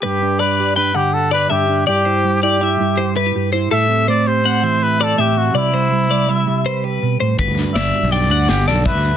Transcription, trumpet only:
\new Staff \with { instrumentName = "Trumpet" } { \time 5/4 \key g \major \tempo 4 = 163 g'4 b'4 b'8 g'8 a'8 b'8 g'4 | g'4. g'2 r4. | e''4 d''8 c''4. b'8 a'8 g'8 fis'8 | e'2. r2 |
r4 e''4 d''4 g'8 a'8 b'4 | }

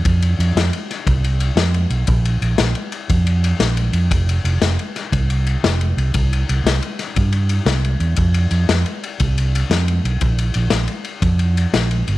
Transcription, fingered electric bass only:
\new Staff \with { instrumentName = "Fingered electric bass" } { \clef bass \time 12/8 \key f \dorian \tempo 4. = 118 f,4 f,8 f,8 r4 c,4. f,4 b,,8 | bes,,4 bes,,8 bes,,8 r4 f,4. bes,,4 f,8 | f,,4 f,,8 f,,8 r4 c,4. f,,4 c,8 | c,4 c,8 c,8 r4 g,4. c,4 e,8 |
f,4 f,8 f,8 r4 c,4. f,4 b,,8 | bes,,4 bes,,8 bes,,8 r4 f,4. bes,,4 g,,8 | }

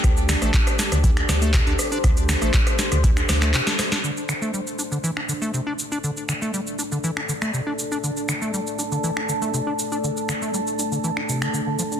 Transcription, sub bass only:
\new Staff \with { instrumentName = "Sub bass" } { \clef bass \time 4/4 \key c \mixolydian \tempo 4 = 120 d,8. a,,16 r8. d,8. d,8. d,16 r8 | d,8. a,,16 r8. d,8. d,8 r4 | r1 | r1 |
r1 | r1 | }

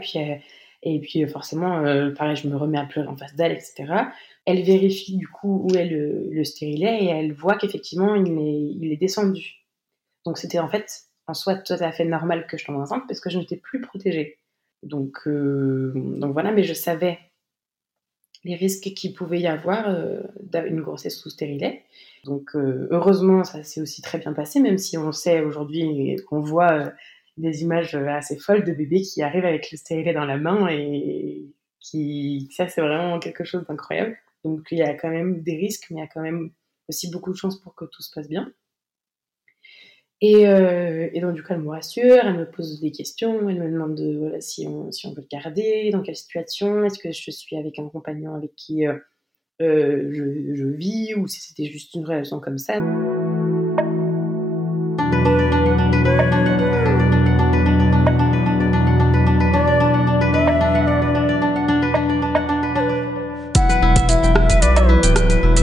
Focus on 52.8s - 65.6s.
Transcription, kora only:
\new Staff \with { instrumentName = "Kora" } { \time 4/4 \key b \minor \tempo 4 = 112 r1 | d'16 b'16 d'16 d''16 d'16 fis''16 d'16 b'16 b'16 d''16 d'16 fis''16 fis''16 b'16 d'16 d''16 | d'16 fis''16 d'16 b'16 d'16 d''16 d'16 fis''16 d'16 b'16 d'16 d''16 d'16 fis''16 d'16 b'16 | d'16 b'16 d'16 d''16 d'16 fis''16 d'16 b'16 b'16 d''16 d'16 fis''16 fis''16 b'16 d'16 d''16 |
d'16 fis''16 d'16 b'16 d'16 d''16 d'16 fis''16 d'16 b'16 d'16 d''16 r4 | e'16 b'16 e'16 e''16 e'16 g''16 e'16 b'16 b'16 e''16 e'16 g''16 g''16 b'16 e'16 e''16 | }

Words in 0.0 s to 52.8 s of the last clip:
puis, euh, et puis forcément, pareil, je me remets à pleurer en face d'elle, etc. Elle vérifie du coup où est le, le stérilet et elle voit qu'effectivement, il est, il est descendu. Donc c'était en fait en soi tout à fait normal que je tombe enceinte parce que je n'étais plus protégée. Donc, donc voilà, mais je savais les risques qu'il pouvait y avoir euh, d'une grossesse sous stérilet. Donc euh, heureusement, ça s'est aussi très bien passé, même si on sait aujourd'hui qu'on voit euh, des images assez folles de bébés qui arrivent avec le stérilet dans la main et qui ça c'est vraiment quelque chose d'incroyable. Donc il y a quand même des risques, mais il y a quand même aussi beaucoup de chances pour que tout se passe bien. Et, euh, et, donc, du coup, elle me rassure, elle me pose des questions, elle me demande de, voilà, si, on, si on veut le garder, dans quelle situation, est-ce que je suis avec un compagnon avec qui euh, euh je, je, vis, ou si c'était juste une relation comme ça.